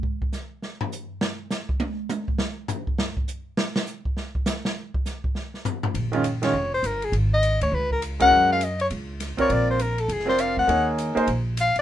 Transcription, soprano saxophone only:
X:1
M:4/4
L:1/8
Q:"Swing" 1/4=203
K:Bbm
V:1 name="Soprano saxophone"
z8 | z8 | z8 | z8 |
z8 | z3 d2 c B A | z e2 d _c B z g- | g f e d z3 d |
=d c B =A _A c f g- | g z4 z f =d |]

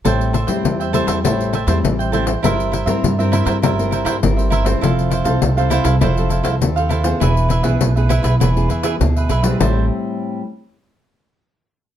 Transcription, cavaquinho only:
X:1
M:4/4
L:1/16
Q:1/4=100
K:Am
V:1 name="Cavaquinho"
[Aceg]2 [Aceg] [ceg]2 [ceg] [Aceg] [Aceg] [Aceg]2 [Aceg] [Aceg] z [ceg] [Aceg] [ceg] | [E_Bce]2 [EBce] [Bce]2 [Bce] [EBce] [EBce] [EBce]2 [EBce] [EBce] z [Bce] [EBce] [Bce] | [EAcf]2 [EAcf] [Acf]2 [Acf] [EAcf] [EAcf] [EAcf]2 [EAcf] [EAcf] z [Acf] [EAcf] [Acf] | [E^GBe]2 [EGBe] [GBe]2 [GBe] [EGBe] [EGBe] [EGBe]2 [EGBe] [EGBe] z [GBe] [EGBe] [GBe] |
[Aceg]2 z12 z2 |]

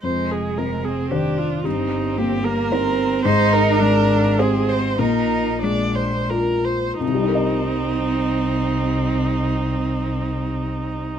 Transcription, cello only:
X:1
M:3/4
L:1/8
Q:1/4=97
K:Cm
V:1 name="Cello"
A,3 C D2 | C3 B, C2 | E2 D2 C2 | E2 D2 z2 |
C6- | C6 |]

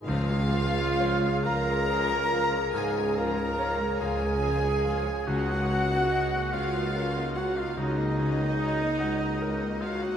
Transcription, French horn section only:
X:1
M:12/8
L:1/16
Q:3/8=48
K:Db
V:1 name="French horn section"
F6 B6 A2 B4 A6 | G6 F4 G F E8- E2 F G |]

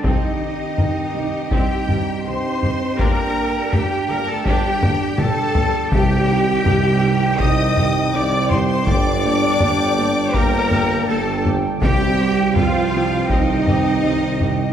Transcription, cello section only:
X:1
M:4/4
L:1/16
Q:1/4=82
K:Cdor
V:1 name="Cello section"
E8 G4 c4 | B4 G2 B A G4 A4 | G8 e4 d2 c c | d8 B4 A2 z2 |
G4 F4 E8 |]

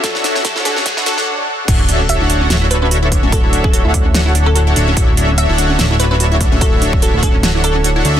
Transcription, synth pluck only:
X:1
M:4/4
L:1/16
Q:"Swing 16ths" 1/4=146
K:D
V:1 name="Synth pluck"
A z3 A z A z3 A2 z4 | z4 e z4 z B B z4 | A z2 A A z6 A A z3 | z4 e z4 z B B z4 |
A z3 A z A z3 A6 |]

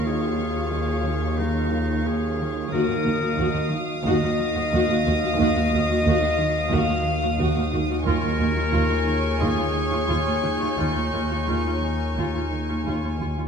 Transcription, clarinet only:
X:1
M:4/4
L:1/8
Q:1/4=89
K:Dbmix
V:1 name="Clarinet"
A4 E2 A2 | B3 z e4 | e4 f2 z2 | B4 A4 |
E6- E z |]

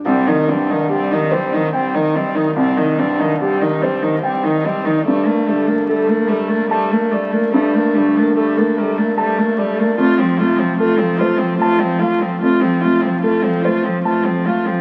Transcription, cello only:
X:1
M:6/8
L:1/16
Q:3/8=49
K:Cdor
V:1 name="Cello" clef=bass
G, E, G, E, G, E, G, E, G, E, G, E, | G, E, G, E, G, E, G, E, G, E, G, E, | G, A, G, A, G, A, G, A, G, A, G, A, | G, A, G, A, G, A, G, A, G, A, G, A, |
A, F, A, F, A, F, A, F, A, F, A, F, | A, F, A, F, A, F, A, F, A, F, A, F, |]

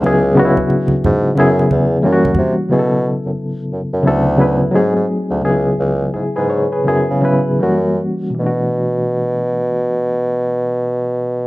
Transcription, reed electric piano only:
X:1
M:4/4
L:1/16
Q:"Swing 16ths" 1/4=86
K:Bdor
V:1 name="Reed electric piano"
z16 | z16 | z4 [EG] [GB] c [GB]2 z6 z | z16 |]
V:2 name="Reed electric piano"
[C,F,B,EG]2 [C,F,B,DEF]6 [C,F,B,EG]4 [E,=G,^A,C^EF]4 | [C,F,B,EGA]6 z2 [C,F,B,EA]2 [C,F,B,EB]2 [F,A,^B,^DG]4 | [C,F,B,DEG]6 z2 [C,F,B,EG]2 [C,F,B,EB]2 [E,=G,^A,CF]4 | [B,,E,A,DF]16 |]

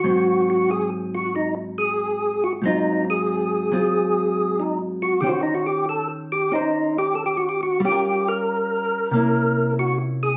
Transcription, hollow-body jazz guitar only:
X:1
M:4/4
L:1/8
Q:"Swing" 1/4=92
K:Ab
V:1 name="Hollow-body jazz guitar"
[A,,_G,C]8 | [A,,_G,CF]3 [G,CF]4- [G,CF] | [E,Dc]4 [Dc]4 | [G,DFB]4 [C,B,D=E]4 |]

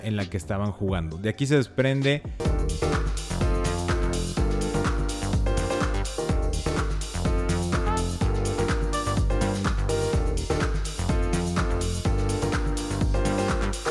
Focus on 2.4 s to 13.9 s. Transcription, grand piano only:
X:1
M:4/4
L:1/16
Q:"Swing 16ths" 1/4=125
K:Gm
V:1 name="Grand piano"
[E,DFGA] z2 [E,DFGA] z4 [F,CEFA]2 z2 [F,CEFA]2 z2 | [G,,B,FGA]3 [G,,B,FGB]6 [G,,B,FGc]2 [G,,B,FGc]2 z2 [E,B,FGB] | [E,DFGA] z2 [E,DFGA] z4 [F,CEFA]2 z2 [F,CEFA]2 z2 | [G,,B,FGA]3 [G,,B,FGB]6 [G,,B,FGc]2 z3 [E,B,FGB]2 |
[E,DFGA] z2 [E,DFGA] z4 [F,CEFA]2 z2 [F,CEFA]2 z2 | [G,,B,FGA]3 [G,,B,FGB]6 [G,,B,FGc]2 [G,,B,FGc]2 z2 [E,B,FGB] |]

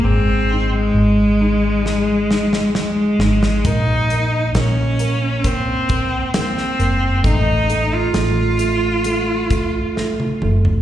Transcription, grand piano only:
X:1
M:4/4
L:1/8
Q:1/4=67
K:Abmix
V:1 name="Grand piano"
A, E A, E A, E A, E | B, B, B, B, B, B, B, B, | =A, A, A, A, A, A, A, A, |]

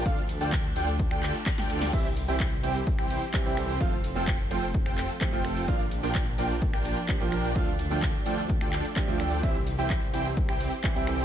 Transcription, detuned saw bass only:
X:1
M:4/4
L:1/16
Q:1/4=128
K:Dm
V:1 name="Detuned saw bass" clef=bass
D,,3 D,,3 D,,3 D,,2 z2 D,,3 | z3 C,,3 C,,3 C,,2 z2 C,,3 | F,,,3 F,,,3 F,,,3 F,,,2 z2 F,,,3 | B,,,3 B,,,3 B,,,3 B,,,2 z2 B,,,3 |
z3 D,,3 D,,3 D,,2 z2 D,,3 | z3 C,,3 C,,3 C,,2 z2 C,,3 |]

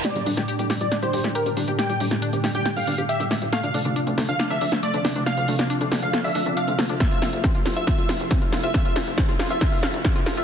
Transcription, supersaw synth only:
X:1
M:4/4
L:1/16
Q:1/4=138
K:Gdor
V:1 name="Supersaw synth"
d2 z4 z d z c2 z B z3 | g2 z4 z g z f2 z e z3 | f2 z4 z f z e2 z d z3 | f2 z4 z f z e2 z f z3 |
e2 z4 z e e2 z4 z e | e2 z4 z e e2 z4 z e |]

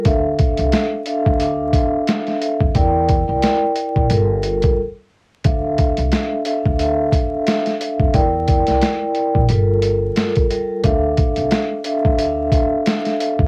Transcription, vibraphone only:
X:1
M:4/4
L:1/16
Q:"Swing 16ths" 1/4=89
K:Dm
V:1 name="Vibraphone"
[DAef]6 [DAef]2 [DAef]6 [DAef]2 | [EBdg]3 [EBdg]4- [EBdg] [G,FAB]4 z4 | [DAef]6 [DAef]2 [DAef]6 [DAef]2 | [EBdg]3 [EBdg]4- [EBdg] [G,FAB]6 [G,FAB]2 |
[DAef]6 [DAef]2 [DAef]6 [DAef]2 |]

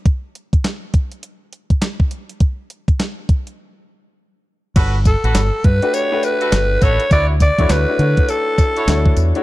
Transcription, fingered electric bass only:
X:1
M:4/4
L:1/16
Q:"Swing 16ths" 1/4=102
K:Glyd
V:1 name="Fingered electric bass" clef=bass
z16 | z16 | G,,,3 A,,, G,,, z G,, z4 z G,,,2 A,,, z | D,,3 E,, D,, z D, z4 z D,,2 E,, z |]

